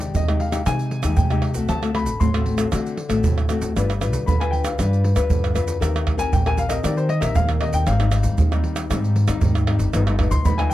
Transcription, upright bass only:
0, 0, Header, 1, 2, 480
1, 0, Start_track
1, 0, Tempo, 515464
1, 1575, Time_signature, 4, 2, 24, 8
1, 9992, End_track
2, 0, Start_track
2, 0, Title_t, "Upright bass"
2, 0, Program_c, 0, 32
2, 2, Note_on_c, 0, 39, 90
2, 109, Note_off_c, 0, 39, 0
2, 139, Note_on_c, 0, 39, 86
2, 545, Note_off_c, 0, 39, 0
2, 618, Note_on_c, 0, 48, 103
2, 922, Note_off_c, 0, 48, 0
2, 966, Note_on_c, 0, 39, 99
2, 1100, Note_on_c, 0, 48, 93
2, 1114, Note_off_c, 0, 39, 0
2, 1404, Note_off_c, 0, 48, 0
2, 1446, Note_on_c, 0, 36, 81
2, 1551, Note_off_c, 0, 36, 0
2, 1575, Note_on_c, 0, 38, 90
2, 1924, Note_off_c, 0, 38, 0
2, 1924, Note_on_c, 0, 33, 89
2, 2031, Note_off_c, 0, 33, 0
2, 2059, Note_on_c, 0, 33, 83
2, 2466, Note_off_c, 0, 33, 0
2, 2539, Note_on_c, 0, 50, 108
2, 2844, Note_off_c, 0, 50, 0
2, 2886, Note_on_c, 0, 33, 96
2, 3019, Note_on_c, 0, 50, 95
2, 3033, Note_off_c, 0, 33, 0
2, 3324, Note_off_c, 0, 50, 0
2, 3368, Note_on_c, 0, 38, 81
2, 3473, Note_off_c, 0, 38, 0
2, 3501, Note_on_c, 0, 31, 89
2, 3847, Note_off_c, 0, 31, 0
2, 3847, Note_on_c, 0, 38, 83
2, 3953, Note_off_c, 0, 38, 0
2, 3980, Note_on_c, 0, 38, 91
2, 4387, Note_off_c, 0, 38, 0
2, 4458, Note_on_c, 0, 43, 103
2, 4763, Note_off_c, 0, 43, 0
2, 4805, Note_on_c, 0, 38, 91
2, 4931, Note_off_c, 0, 38, 0
2, 4938, Note_on_c, 0, 43, 78
2, 5154, Note_off_c, 0, 43, 0
2, 5174, Note_on_c, 0, 41, 87
2, 5391, Note_off_c, 0, 41, 0
2, 5414, Note_on_c, 0, 39, 83
2, 5762, Note_off_c, 0, 39, 0
2, 5762, Note_on_c, 0, 34, 82
2, 5870, Note_off_c, 0, 34, 0
2, 5896, Note_on_c, 0, 34, 87
2, 6304, Note_off_c, 0, 34, 0
2, 6370, Note_on_c, 0, 51, 105
2, 6678, Note_off_c, 0, 51, 0
2, 6722, Note_on_c, 0, 34, 98
2, 6855, Note_on_c, 0, 51, 87
2, 6869, Note_off_c, 0, 34, 0
2, 7161, Note_off_c, 0, 51, 0
2, 7199, Note_on_c, 0, 39, 90
2, 7308, Note_off_c, 0, 39, 0
2, 7332, Note_on_c, 0, 32, 96
2, 7676, Note_on_c, 0, 39, 94
2, 7689, Note_off_c, 0, 32, 0
2, 7786, Note_off_c, 0, 39, 0
2, 7811, Note_on_c, 0, 39, 89
2, 8220, Note_off_c, 0, 39, 0
2, 8291, Note_on_c, 0, 44, 108
2, 8597, Note_off_c, 0, 44, 0
2, 8642, Note_on_c, 0, 39, 92
2, 8773, Note_on_c, 0, 44, 100
2, 8787, Note_off_c, 0, 39, 0
2, 9078, Note_off_c, 0, 44, 0
2, 9113, Note_on_c, 0, 30, 93
2, 9223, Note_off_c, 0, 30, 0
2, 9248, Note_on_c, 0, 31, 88
2, 9602, Note_on_c, 0, 38, 93
2, 9616, Note_off_c, 0, 31, 0
2, 9707, Note_off_c, 0, 38, 0
2, 9735, Note_on_c, 0, 38, 84
2, 9992, Note_off_c, 0, 38, 0
2, 9992, End_track
0, 0, End_of_file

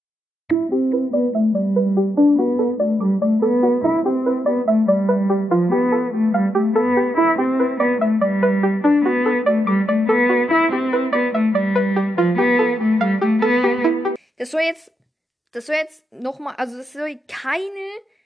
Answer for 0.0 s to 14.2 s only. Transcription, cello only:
0, 0, Header, 1, 2, 480
1, 0, Start_track
1, 0, Key_signature, 1, "minor"
1, 0, Tempo, 416667
1, 586, Time_signature, 4, 2, 24, 8
1, 16310, End_track
2, 0, Start_track
2, 0, Title_t, "Cello"
2, 0, Program_c, 0, 42
2, 584, Note_on_c, 0, 64, 96
2, 797, Note_off_c, 0, 64, 0
2, 827, Note_on_c, 0, 60, 74
2, 1278, Note_off_c, 0, 60, 0
2, 1307, Note_on_c, 0, 59, 77
2, 1519, Note_off_c, 0, 59, 0
2, 1551, Note_on_c, 0, 57, 75
2, 1762, Note_off_c, 0, 57, 0
2, 1784, Note_on_c, 0, 55, 77
2, 2462, Note_off_c, 0, 55, 0
2, 2502, Note_on_c, 0, 62, 83
2, 2717, Note_off_c, 0, 62, 0
2, 2745, Note_on_c, 0, 59, 74
2, 3197, Note_off_c, 0, 59, 0
2, 3229, Note_on_c, 0, 57, 75
2, 3440, Note_off_c, 0, 57, 0
2, 3466, Note_on_c, 0, 55, 86
2, 3679, Note_off_c, 0, 55, 0
2, 3706, Note_on_c, 0, 57, 71
2, 3919, Note_off_c, 0, 57, 0
2, 3943, Note_on_c, 0, 59, 90
2, 4396, Note_off_c, 0, 59, 0
2, 4430, Note_on_c, 0, 64, 96
2, 4641, Note_off_c, 0, 64, 0
2, 4668, Note_on_c, 0, 60, 75
2, 5118, Note_off_c, 0, 60, 0
2, 5149, Note_on_c, 0, 59, 78
2, 5360, Note_off_c, 0, 59, 0
2, 5391, Note_on_c, 0, 57, 85
2, 5601, Note_off_c, 0, 57, 0
2, 5625, Note_on_c, 0, 55, 82
2, 6302, Note_off_c, 0, 55, 0
2, 6347, Note_on_c, 0, 53, 81
2, 6559, Note_off_c, 0, 53, 0
2, 6587, Note_on_c, 0, 59, 81
2, 7038, Note_off_c, 0, 59, 0
2, 7070, Note_on_c, 0, 57, 84
2, 7281, Note_off_c, 0, 57, 0
2, 7308, Note_on_c, 0, 55, 89
2, 7520, Note_off_c, 0, 55, 0
2, 7545, Note_on_c, 0, 57, 71
2, 7758, Note_off_c, 0, 57, 0
2, 7783, Note_on_c, 0, 59, 90
2, 8236, Note_off_c, 0, 59, 0
2, 8264, Note_on_c, 0, 64, 96
2, 8477, Note_off_c, 0, 64, 0
2, 8506, Note_on_c, 0, 60, 77
2, 8957, Note_off_c, 0, 60, 0
2, 8988, Note_on_c, 0, 59, 78
2, 9200, Note_off_c, 0, 59, 0
2, 9230, Note_on_c, 0, 57, 76
2, 9441, Note_off_c, 0, 57, 0
2, 9464, Note_on_c, 0, 55, 80
2, 10142, Note_off_c, 0, 55, 0
2, 10182, Note_on_c, 0, 62, 82
2, 10396, Note_off_c, 0, 62, 0
2, 10425, Note_on_c, 0, 59, 80
2, 10877, Note_off_c, 0, 59, 0
2, 10908, Note_on_c, 0, 57, 74
2, 11120, Note_off_c, 0, 57, 0
2, 11145, Note_on_c, 0, 55, 88
2, 11358, Note_off_c, 0, 55, 0
2, 11385, Note_on_c, 0, 57, 71
2, 11598, Note_off_c, 0, 57, 0
2, 11622, Note_on_c, 0, 59, 85
2, 12075, Note_off_c, 0, 59, 0
2, 12109, Note_on_c, 0, 64, 102
2, 12321, Note_off_c, 0, 64, 0
2, 12347, Note_on_c, 0, 60, 77
2, 12798, Note_off_c, 0, 60, 0
2, 12828, Note_on_c, 0, 59, 76
2, 13040, Note_off_c, 0, 59, 0
2, 13071, Note_on_c, 0, 57, 82
2, 13281, Note_off_c, 0, 57, 0
2, 13304, Note_on_c, 0, 55, 80
2, 13982, Note_off_c, 0, 55, 0
2, 14027, Note_on_c, 0, 53, 83
2, 14239, Note_off_c, 0, 53, 0
2, 14266, Note_on_c, 0, 59, 82
2, 14717, Note_off_c, 0, 59, 0
2, 14749, Note_on_c, 0, 57, 82
2, 14960, Note_off_c, 0, 57, 0
2, 14987, Note_on_c, 0, 55, 88
2, 15199, Note_off_c, 0, 55, 0
2, 15225, Note_on_c, 0, 57, 71
2, 15438, Note_off_c, 0, 57, 0
2, 15463, Note_on_c, 0, 59, 92
2, 15916, Note_off_c, 0, 59, 0
2, 16310, End_track
0, 0, End_of_file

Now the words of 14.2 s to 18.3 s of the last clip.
das soll jetzt, das soll jetzt nochmal, also das soll keine